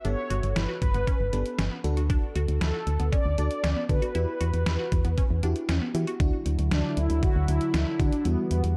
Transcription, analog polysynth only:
0, 0, Header, 1, 2, 480
1, 0, Start_track
1, 0, Tempo, 512821
1, 44, Time_signature, 4, 2, 24, 8
1, 8203, End_track
2, 0, Start_track
2, 0, Title_t, "Analog polysynth"
2, 0, Program_c, 0, 90
2, 50, Note_on_c, 0, 73, 102
2, 526, Note_on_c, 0, 71, 88
2, 541, Note_off_c, 0, 73, 0
2, 756, Note_off_c, 0, 71, 0
2, 767, Note_on_c, 0, 71, 85
2, 1688, Note_off_c, 0, 71, 0
2, 2445, Note_on_c, 0, 69, 93
2, 2924, Note_on_c, 0, 74, 108
2, 2939, Note_off_c, 0, 69, 0
2, 3643, Note_on_c, 0, 71, 92
2, 3666, Note_off_c, 0, 74, 0
2, 5286, Note_off_c, 0, 71, 0
2, 6285, Note_on_c, 0, 62, 98
2, 6526, Note_on_c, 0, 64, 103
2, 6531, Note_off_c, 0, 62, 0
2, 6767, Note_on_c, 0, 66, 106
2, 6772, Note_off_c, 0, 64, 0
2, 7006, Note_on_c, 0, 64, 106
2, 7013, Note_off_c, 0, 66, 0
2, 7488, Note_on_c, 0, 62, 91
2, 7499, Note_off_c, 0, 64, 0
2, 7728, Note_on_c, 0, 59, 99
2, 7733, Note_off_c, 0, 62, 0
2, 7959, Note_off_c, 0, 59, 0
2, 7970, Note_on_c, 0, 59, 91
2, 8076, Note_off_c, 0, 59, 0
2, 8203, End_track
0, 0, End_of_file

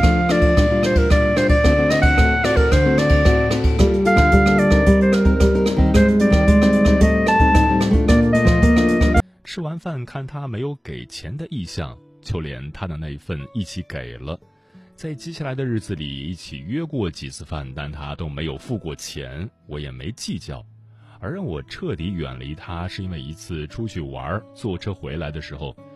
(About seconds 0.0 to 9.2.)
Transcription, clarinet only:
0, 0, Header, 1, 2, 480
1, 0, Start_track
1, 0, Key_signature, -2, "minor"
1, 0, Tempo, 537153
1, 1472, Time_signature, 4, 2, 24, 8
1, 8224, End_track
2, 0, Start_track
2, 0, Title_t, "Clarinet"
2, 0, Program_c, 0, 71
2, 0, Note_on_c, 0, 77, 80
2, 281, Note_on_c, 0, 74, 75
2, 294, Note_off_c, 0, 77, 0
2, 756, Note_off_c, 0, 74, 0
2, 762, Note_on_c, 0, 72, 67
2, 875, Note_on_c, 0, 70, 64
2, 889, Note_off_c, 0, 72, 0
2, 993, Note_off_c, 0, 70, 0
2, 997, Note_on_c, 0, 74, 73
2, 1228, Note_on_c, 0, 72, 73
2, 1241, Note_off_c, 0, 74, 0
2, 1327, Note_off_c, 0, 72, 0
2, 1333, Note_on_c, 0, 74, 82
2, 1705, Note_on_c, 0, 75, 87
2, 1718, Note_off_c, 0, 74, 0
2, 1799, Note_off_c, 0, 75, 0
2, 1805, Note_on_c, 0, 78, 81
2, 2187, Note_on_c, 0, 74, 84
2, 2200, Note_off_c, 0, 78, 0
2, 2294, Note_on_c, 0, 70, 76
2, 2307, Note_off_c, 0, 74, 0
2, 2432, Note_on_c, 0, 72, 69
2, 2446, Note_off_c, 0, 70, 0
2, 2670, Note_on_c, 0, 74, 77
2, 2683, Note_off_c, 0, 72, 0
2, 3152, Note_off_c, 0, 74, 0
2, 3636, Note_on_c, 0, 77, 94
2, 4101, Note_on_c, 0, 74, 80
2, 4114, Note_off_c, 0, 77, 0
2, 4467, Note_off_c, 0, 74, 0
2, 4487, Note_on_c, 0, 72, 70
2, 4591, Note_on_c, 0, 70, 63
2, 4605, Note_off_c, 0, 72, 0
2, 5072, Note_off_c, 0, 70, 0
2, 5325, Note_on_c, 0, 72, 73
2, 5430, Note_off_c, 0, 72, 0
2, 5549, Note_on_c, 0, 74, 72
2, 6234, Note_off_c, 0, 74, 0
2, 6275, Note_on_c, 0, 75, 72
2, 6496, Note_off_c, 0, 75, 0
2, 6510, Note_on_c, 0, 81, 80
2, 6956, Note_off_c, 0, 81, 0
2, 7226, Note_on_c, 0, 74, 66
2, 7335, Note_off_c, 0, 74, 0
2, 7441, Note_on_c, 0, 75, 77
2, 8136, Note_off_c, 0, 75, 0
2, 8172, Note_on_c, 0, 77, 77
2, 8224, Note_off_c, 0, 77, 0
2, 8224, End_track
0, 0, End_of_file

